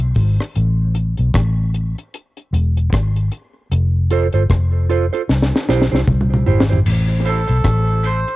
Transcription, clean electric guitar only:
4.11 4.26 F4 medium
4.11 4.26 A4 medium
4.11 4.27 C5 medium
4.34 4.43 F4 medium
4.34 4.42 A4 medium
4.34 4.42 C5 medium
4.89 5.05 F4 medium
4.89 5.05 A4 medium
4.89 5.05 C5 medium
5.13 5.22 F4 medium
5.13 5.21 A4 medium
5.13 5.21 C5 medium
5.69 5.84 E4 medium
5.69 5.84 G4 medium
5.69 5.84 C5 loud
5.92 6.01 E4 medium
5.92 6.00 G4 medium
5.92 6.00 C5 medium
6.46 6.62 E4 medium
6.46 6.62 G4 medium
6.46 6.63 C5 medium
6.70 6.79 E4 soft
6.70 6.79 G4 medium
6.70 6.78 C5 medium
7.25 7.41 E4 medium
7.25 7.41 A4 medium
7.25 7.41 C5 loud
7.47 7.57 E4 medium
7.47 7.57 A4 medium
7.47 7.57 C5 medium
8.03 8.19 E4 medium
8.03 8.20 A4 medium
8.03 8.20 C5 loud
8.27 8.36 E4 medium
8.27 8.36 A4 medium
8.27 8.36 C5 medium

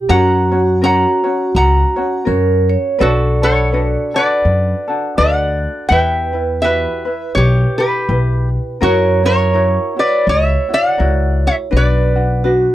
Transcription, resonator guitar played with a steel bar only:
0.09 0.79 F#5 medium
0.09 0.82 A#5 medium
0.84 1.52 F#5 medium
0.84 1.55 A#5 loud
1.56 2.25 F#5 medium
1.56 2.24 A#5 medium
3.01 3.41 F#4 medium
3.01 3.43 A4 medium
3.43 4.12 A4 medium
3.43 4.17 C#5 medium
4.16 5.15 B4 medium
4.16 5.19 D5 medium
5.18 5.88 D5 medium
5.18 5.88 F#5 medium
5.89 6.60 E5 medium
5.89 6.65 G5 loud
6.62 7.33 B4 medium
6.62 7.34 E5 medium
7.35 7.76 G4 medium
7.35 7.75 C#5 medium
7.78 8.48 G4 medium
7.78 8.47 B4 medium
8.83 9.22 F#4 medium
8.83 9.22 A#4 medium
9.25 9.93 A#4 medium
9.25 9.99 C#5 medium
9.99 10.26 B4 medium
9.99 10.26 D5 medium
10.29 10.68 C#5 medium
10.29 10.72 E5 medium
10.74 11.40 D5 medium
10.74 11.47 F#5 loud
11.47 11.55 C#5 medium
11.47 11.55 E5 medium
11.77 12.74 B4 medium
11.77 12.74 D5 medium

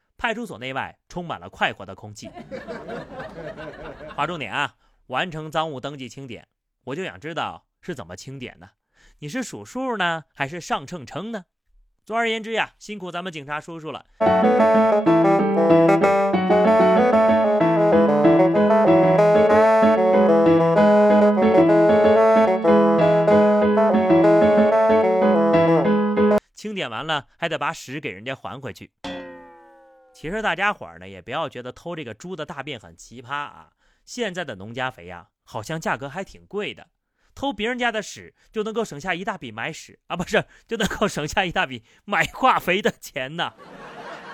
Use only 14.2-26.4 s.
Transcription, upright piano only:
14.26 14.39 F#3 medium
14.26 14.39 F#4 medium
14.26 14.39 F#5 medium
14.42 14.55 A3 medium
14.42 14.56 A4 medium
14.42 14.56 C#5 medium
14.59 14.72 A3 medium
14.59 14.72 A4 medium
14.59 14.72 C#5 medium
14.74 15.00 A3 medium
14.74 15.00 A4 medium
14.74 15.01 C#5 medium
15.06 15.32 E3 medium
15.06 15.32 E4 medium
15.06 15.32 E5 medium
15.39 15.64 G3 medium
15.39 15.64 G4 medium
15.39 15.65 A4 medium
15.70 15.96 E3 medium
15.70 15.96 E4 medium
15.70 15.96 E5 medium
16.01 16.27 G3 medium
16.01 16.27 G4 medium
16.01 16.28 A4 medium
16.33 16.46 F#3 medium
16.33 16.46 F#4 medium
16.33 16.47 F#5 medium
16.50 16.62 F#3 medium
16.50 16.63 F#4 medium
16.50 16.63 F#5 medium
16.64 16.78 A3 medium
16.64 16.78 A4 medium
16.64 16.78 C#5 medium
16.80 16.93 F#3 medium
16.80 16.93 F#4 medium
16.80 16.94 F#5 medium
16.96 17.09 A3 medium
16.96 17.09 A4 medium
16.96 17.09 C#5 medium
17.12 17.25 A3 medium
17.12 17.25 A4 medium
17.12 17.26 C#5 medium
17.28 17.54 A3 medium
17.28 17.55 A4 medium
17.28 17.54 C#5 medium
17.60 17.86 E3 medium
17.60 17.86 E4 medium
17.60 17.86 E5 medium
17.92 18.18 G#3 medium
17.92 18.18 G#4 medium
17.92 18.18 B4 medium
18.24 18.50 E3 medium
18.24 18.50 E4 medium
18.24 18.50 E5 medium
18.55 18.81 G#3 medium
18.55 18.81 G#4 medium
18.55 18.82 B4 medium
18.87 19.00 E3 medium
18.87 19.00 E4 medium
18.87 19.00 E5 medium
19.03 19.29 E3 medium
19.03 19.29 E4 medium
19.03 19.29 E5 medium
19.35 19.48 A3 medium
19.35 19.48 A4 medium
19.35 19.48 C#5 medium
19.51 19.76 A3 medium
19.51 19.77 A4 medium
19.51 19.77 C#5 medium
19.82 20.08 A3 medium
19.82 20.08 A4 medium
19.82 20.08 C#5 medium
20.13 20.39 G#3 medium
20.13 20.39 G#4 medium
20.13 20.40 B4 medium
20.46 20.72 E3 medium
20.46 20.72 E4 medium
20.46 20.72 E5 medium
20.77 21.03 G#3 medium
20.77 21.03 G#4 medium
20.77 21.03 B4 medium
21.10 21.35 G#3 medium
21.10 21.35 G#4 medium
21.10 21.36 B4 medium
21.42 21.54 A3 medium
21.42 21.55 A4 medium
21.42 21.55 C#5 medium
21.57 21.83 E3 medium
21.57 21.83 E4 medium
21.57 21.83 E5 medium
21.89 22.02 A3 medium
21.89 22.02 A4 medium
21.89 22.02 C#5 medium
22.04 22.30 A3 medium
22.04 22.30 A4 medium
22.04 22.30 C#5 medium
22.36 22.62 A3 medium
22.36 22.62 A4 medium
22.36 22.62 C#5 medium
22.67 22.93 G#3 medium
22.67 22.94 G#4 medium
22.67 22.93 B4 medium
22.98 23.24 E3 medium
22.98 23.25 E4 medium
22.98 23.25 E5 medium
23.30 23.56 G#3 medium
23.30 23.57 G#4 medium
23.30 23.57 B4 medium
23.61 23.88 G#3 medium
23.61 23.88 G#4 medium
23.61 23.88 B4 medium
23.94 24.07 A3 medium
23.94 24.07 A4 medium
23.94 24.07 C#5 medium
24.09 24.35 E3 medium
24.09 24.36 E4 medium
24.09 24.36 E5 medium
24.41 24.54 A3 medium
24.41 24.54 A4 medium
24.41 24.54 C#5 medium
24.57 24.83 A3 medium
24.57 24.83 A4 medium
24.57 24.84 C#5 medium
24.89 25.15 A3 medium
24.89 25.15 A4 medium
24.89 25.15 C#5 medium
25.21 25.47 G#3 medium
25.21 25.47 G#4 medium
25.21 25.47 B4 medium
25.53 25.79 E3 medium
25.53 25.79 E4 medium
25.53 25.79 E5 loud
25.84 26.10 G#3 medium
25.84 26.10 G#4 medium
25.84 26.11 B4 medium
26.17 26.38 G#3 medium
26.17 26.38 G#4 medium
26.17 26.38 B4 medium

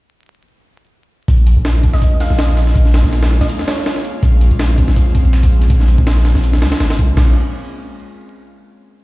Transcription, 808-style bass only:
1.28 1.55 A#1 loud
1.56 1.92 A#1 loud
1.93 2.01 A#1 loud
2.30 2.74 A#1 medium
2.76 3.02 A#1 loud
3.04 3.39 A#1 loud
3.41 3.48 A#1 loud
4.23 4.50 A#1 loud
4.51 4.86 A#1 loud
4.88 4.96 A#1 loud
5.25 5.69 A#1 medium
5.70 5.97 A#1 loud
5.98 6.34 A#1 loud
6.35 6.63 A#1 loud
6.62 6.71 C#2 medium
6.80 7.00 G#1 medium
6.99 7.16 C#2 medium
7.17 7.34 A#1 loud

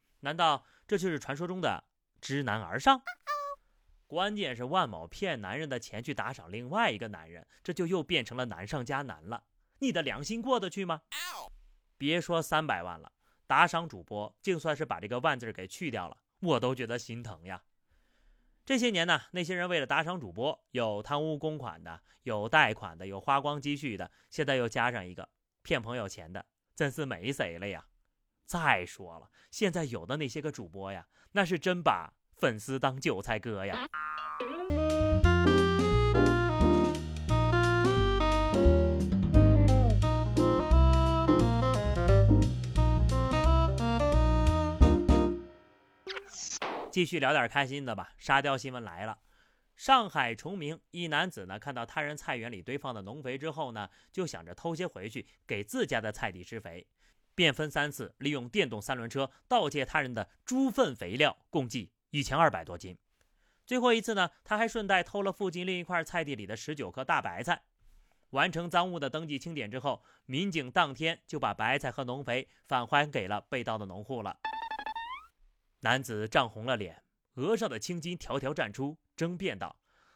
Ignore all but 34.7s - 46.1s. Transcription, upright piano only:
35.45 35.56 G#3 medium
35.45 35.57 C4 medium
35.45 35.57 D#4 medium
35.45 35.57 G4 medium
36.14 36.25 G#3 medium
36.14 36.26 B3 medium
36.14 36.26 D4 medium
36.14 36.26 G4 medium
36.60 36.80 G3 medium
36.60 36.80 A#3 medium
36.60 36.81 D4 medium
36.60 36.81 F4 medium
38.53 38.97 G3 medium
38.53 38.97 A#3 medium
38.53 38.97 C#4 medium
38.53 38.98 F4 medium
39.34 39.86 G3 soft
39.34 39.86 A#3 soft
39.34 39.86 C4 soft
39.34 39.86 D#4 medium
40.36 40.56 F3 medium
40.36 40.56 G#3 soft
40.36 40.56 C4 medium
40.36 40.56 D#4 medium
41.27 41.38 F3 medium
41.27 41.38 G#3 medium
41.27 41.38 C4 medium
41.27 41.39 D#4 medium
42.28 42.40 G3 medium
42.28 42.40 A#3 medium
42.28 42.41 C4 medium
42.28 42.41 D#4 medium
44.81 44.94 G3 medium
44.81 44.94 A#3 medium
44.81 44.94 D4 medium
44.81 44.95 F4 medium
45.09 45.24 G3 medium
45.09 45.24 A#3 medium
45.09 45.24 D4 medium
45.09 45.24 F4 medium

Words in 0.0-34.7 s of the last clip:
难道这就是传说中的知难而上？关键是万某骗男人的钱去打赏另外一个男人，这就又变成了难上加难了。你的良心过得去吗？别说三百万了。打赏主播，竟算是把这个万字给去掉了，我都觉得心疼呀。这些年呢，那些人为了打赏主播，有贪污公款的，有贷款的，有花光积蓄的，现在又加上一个骗朋友钱的，真是没谁了呀。再说了，现在有的那些个主播呀，那是真把粉丝当韭菜割呀。